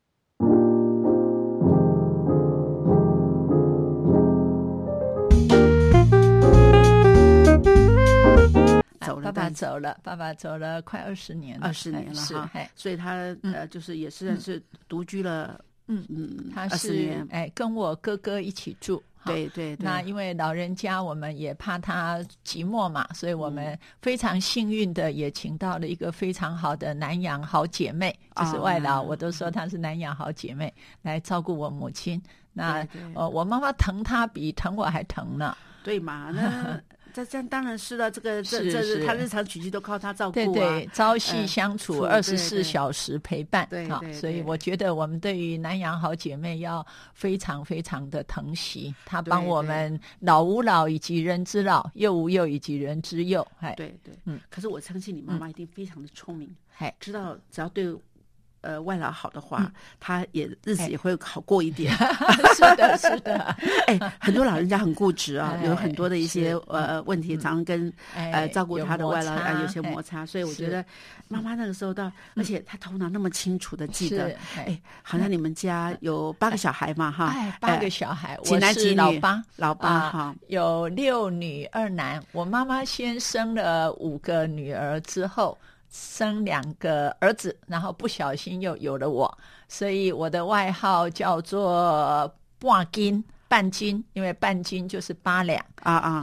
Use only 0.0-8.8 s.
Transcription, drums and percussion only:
5.31 open hi-hat soft
5.49 snare medium
5.49 ride medium
5.80 open hi-hat soft
5.92 open hi-hat soft
6.22 closed hi-hat soft
6.41 open hi-hat soft
6.53 open hi-hat soft
6.84 closed hi-hat medium
7.02 open hi-hat soft
7.15 open hi-hat soft
7.45 closed hi-hat medium
7.64 open hi-hat soft
7.76 open hi-hat soft
8.06 closed hi-hat soft
8.37 open hi-hat soft
8.67 closed hi-hat soft

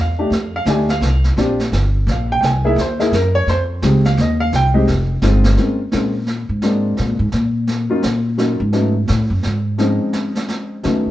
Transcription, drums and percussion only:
0.32 brush sweep soft
0.32 snare soft
0.66 snare medium
0.66 hi-hat pedal medium
0.89 snare soft
1.02 snare medium
1.02 hi-hat pedal medium
1.24 snare soft
1.37 brush sweep soft
1.37 snare soft
1.60 snare soft
1.73 snare medium
1.73 hi-hat pedal medium
2.08 snare soft
2.43 brush sweep soft
2.43 snare soft
2.78 snare medium
3.00 snare soft
3.13 snare medium
3.13 hi-hat pedal medium
3.48 brush sweep soft
3.48 snare soft
3.82 snare medium
3.82 hi-hat pedal medium
4.05 snare soft
4.18 snare soft
4.52 brush sweep medium
4.52 snare medium
4.87 snare soft
5.22 snare medium
5.22 hi-hat pedal medium
5.44 snare medium
5.57 brush sweep soft
5.57 snare soft
5.92 snare medium
6.27 snare soft
6.62 brush sweep medium
6.62 snare soft
6.97 snare soft
7.32 snare medium
7.67 brush sweep soft
7.67 snare soft
8.03 snare medium
8.38 snare soft
8.73 brush sweep soft
8.73 snare soft
9.08 snare medium
9.43 snare soft
9.78 brush sweep soft
9.78 snare soft
10.13 snare medium
10.35 snare soft
10.48 snare soft
10.83 brush sweep medium
10.83 snare soft

